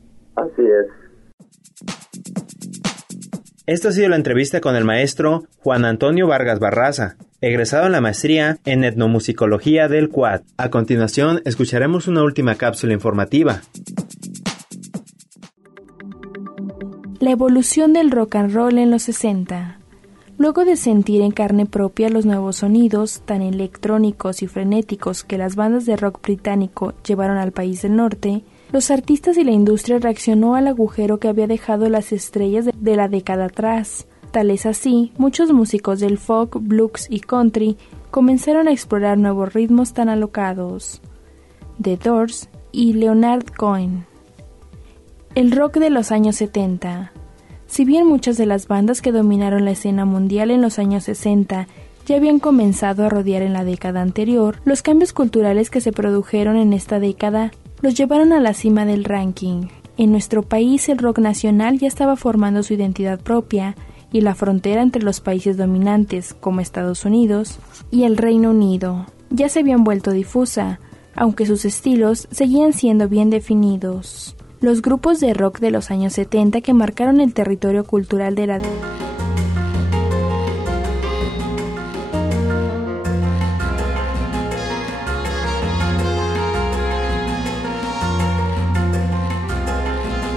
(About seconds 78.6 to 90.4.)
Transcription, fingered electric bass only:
X:1
M:4/4
L:1/8
Q:1/4=163
K:Fm
V:1 name="Fingered electric bass" clef=bass
B,,,3 F,,3 F,,2- | F,,3 C,,3 B,,,2- | B,,,3 F,,3 z2 | F,,3 C,,3 B,,,2- |
B,,,3 D,,3 F,,2- | F,,3 C,,3 B,,,2- | B,,,3 F,,3 F,,2- | F,,3 C,,3 B,,,2 |]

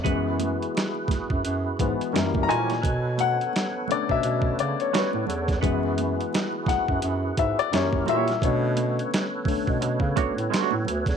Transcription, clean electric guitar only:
X:1
M:4/4
L:1/8
Q:"Swing 16ths" 1/4=86
K:Bdor
V:1 name="Clean electric guitar"
z6 z [^A,E=Gc] | z6 [A,DFc] z | z6 z [^A,E=Gc] | z4 z [A,DFc] [A,DFc] z |]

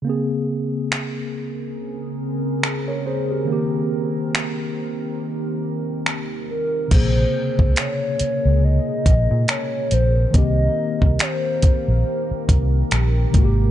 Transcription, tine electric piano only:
X:1
M:4/4
L:1/16
Q:"Swing 16ths" 1/4=70
K:Bbdor
V:1 name="Tine electric piano"
z12 z [Bd] [Ac] [GB]- | [GB] z12 z3 | z16 | z16 |]
V:2 name="Tine electric piano"
[D,B,CA]16 | [E,B,CG]12- [E,B,CG]2 z2 | [C,D,B,A]16 | [E,B,CG]12- [E,B,CG]2 [C,A,B,_G=G]2 |]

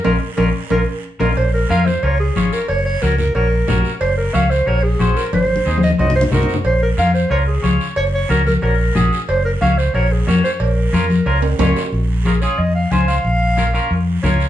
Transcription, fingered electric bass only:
X:1
M:4/4
L:1/8
Q:1/4=182
K:Bbm
V:1 name="Fingered electric bass" clef=bass
B,,, z B,,, z B,,, z2 B,,, | B,,,2 F,,2 D,,2 A,,, z | G,,,2 D,,2 B,,,2 B,,, z | G,,,2 D,,2 B,,,2 B,,, z |
A,,,2 E,,2 C,,2 C,, z | B,,,2 F,,2 D,,2 D,, z | G,,,2 D,,2 B,,,2 B,,, z | G,,,2 D,,2 B,,,2 F,, z |
B,,,2 F,,2 D,,2 D,, z | B,,,4 F,,2 D,,2 | B,,,4 F,,2 D,,2 |]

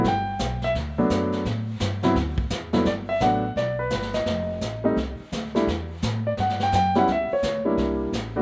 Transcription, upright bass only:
X:1
M:4/4
L:1/8
Q:"Swing" 1/4=171
K:G
V:1 name="Upright bass" clef=bass
G,,,2 B,,,2 D,,2 F,,2 | A,,2 G,,2 D,,2 E,,2 | G,,,2 A,,,2 B,,,2 G,,,2 | =F,,,2 A,,,2 C,, z D,,2 |
E,,2 A,,2 G,,2 F,,2 | ^C,, z D,,2 =C,,2 A,,,2 |]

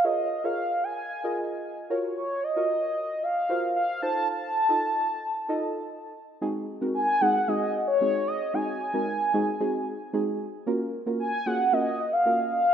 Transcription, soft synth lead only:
X:1
M:4/4
L:1/16
Q:1/4=113
K:Abmix
V:1 name="Soft synth lead"
e3 f3 a6 z4 | d2 e6 f4 f2 =a2 | =a12- a2 z2 | z4 a2 g2 e3 d3 e2 |
a12 z4 | z4 a2 g2 e3 f3 f2 |]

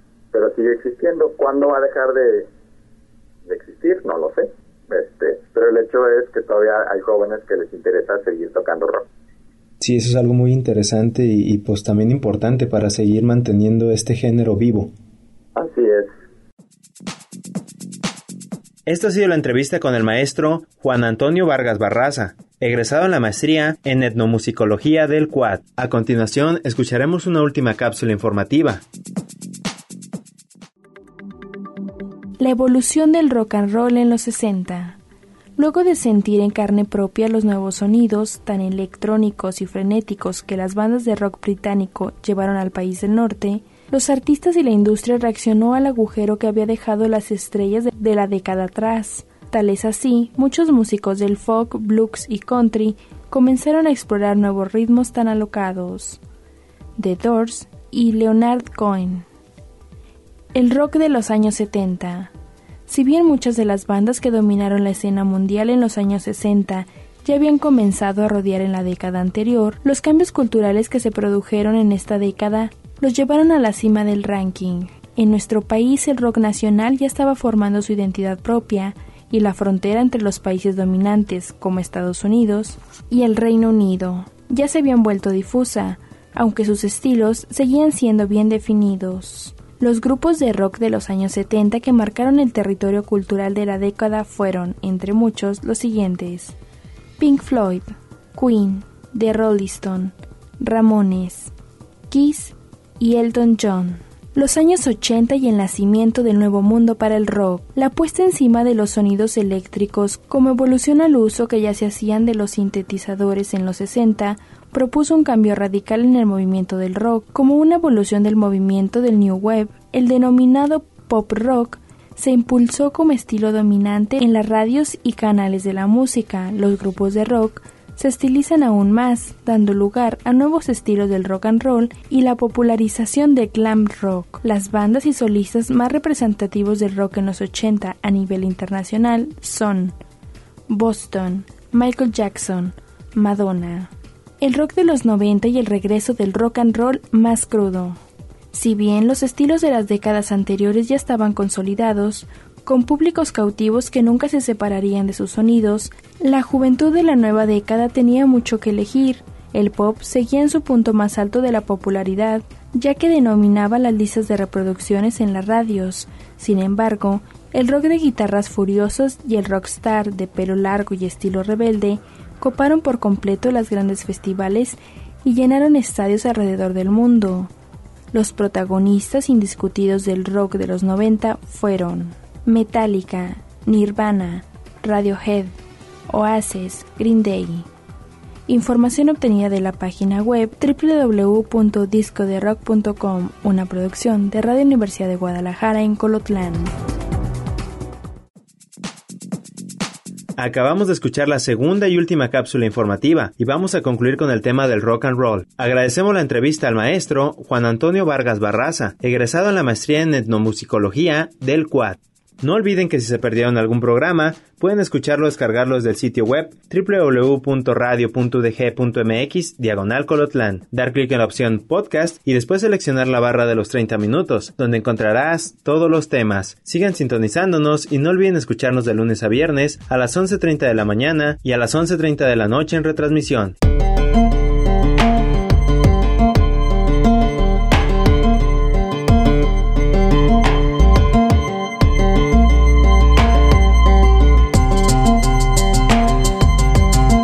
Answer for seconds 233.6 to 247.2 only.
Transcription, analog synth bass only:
X:1
M:4/4
L:1/16
Q:1/4=88
K:Eb
V:1 name="Analog synth bass" clef=bass
E,,,8- E,,,2 z G,,,4 z | E,,,4- E,,, z E,,,8 z2 | E,,,8- E,,, z B,,, F,,, z4 | E,,,2 z B,,,12 z |
E,,,8- E,,,2 z G,,,4 z |]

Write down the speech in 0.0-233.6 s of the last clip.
pero sigue existiendo. ¿Cuándo va a dejar de, de existir, no lo sé. Este, pero el hecho es que todavía hay jóvenes que les interesa seguir tocando rock. Sí, eso es algo muy interesante y, pues también importante para seguir manteniendo este género vivo. Así es. Esta ha sido la entrevista con el maestro Juan Antonio Vargas Barraza, egresado en la maestría en etnomusicología del CUAD. A continuación, escucharemos una última cápsula informativa. la evolución del rock and roll en los 60. Luego de sentir en carne propia los nuevos sonidos tan electrónicos y frenéticos que las bandas de rock británico llevaron al país del norte, los artistas y la industria reaccionó al agujero que había dejado las estrellas de la década atrás. Tal es así, muchos músicos del folk, blues y country comenzaron a explorar nuevos ritmos tan alocados. The Doors y Leonard Cohen. El rock de los años 70. Si bien muchas de las bandas que dominaron la escena mundial en los años 60 ya habían comenzado a rodear en la década anterior, los cambios culturales que se produjeron en esta década los llevaron a la cima del ranking. En nuestro país el rock nacional ya estaba formando su identidad propia y la frontera entre los países dominantes, como Estados Unidos, y el Reino Unido, ya se habían vuelto difusa, aunque sus estilos seguían siendo bien definidos. Los grupos de rock de los años 70 que marcaron el territorio cultural de la década fueron, entre muchos, los siguientes: Pink Floyd, Queen, The Rolling Stone, Ramones, Kiss y Elton John. Los años 80 y el nacimiento del nuevo mundo para el rock, la puesta encima de los sonidos eléctricos como evolución al uso que ya se hacían de los sintetizadores en los 60, propuso un cambio radical en el movimiento del rock, como una evolución del movimiento del New Wave. El denominado pop rock se impulsó como estilo dominante en las radios y canales de la música. Los grupos de rock se estilizan aún más, dando lugar a nuevos estilos del rock and roll y la popularización del glam rock. Las bandas y solistas más representativos del rock en los 80 a nivel internacional son Boston, Michael Jackson, Madonna. El rock de los 90 y el regreso del rock and roll más crudo. Si bien los estilos de las décadas anteriores ya estaban consolidados, con públicos cautivos que nunca se separarían de sus sonidos, la juventud de la nueva década tenía mucho que elegir. El pop seguía en su punto más alto de la popularidad, ya que denominaba las listas de reproducciones en las radios. Sin embargo, el rock de guitarras furiosas y el rockstar de pelo largo y estilo rebelde coparon por completo las grandes festivales y llenaron estadios alrededor del mundo. Los protagonistas indiscutidos del rock de los 90 fueron Metallica, Nirvana, Radiohead, Oasis, Green Day. Información obtenida de la página web www.discoderock.com, una producción de Radio Universidad de Guadalajara en Colotlán. Acabamos de escuchar la segunda y última cápsula informativa y vamos a concluir con el tema del rock and roll. Agradecemos la entrevista al maestro Juan Antonio Vargas Barraza, egresado en la maestría en etnomusicología del CUAD. No olviden que si se perdieron algún programa, pueden escucharlo o descargarlos del sitio web www.radio.udg.mx diagonal colotlan, dar clic en la opción podcast y después seleccionar la barra de los 30 minutos, donde encontrarás todos los temas. Sigan sintonizándonos y no olviden escucharnos de lunes a viernes a las 11.30 de la mañana y a las 11.30 de la noche en retransmisión.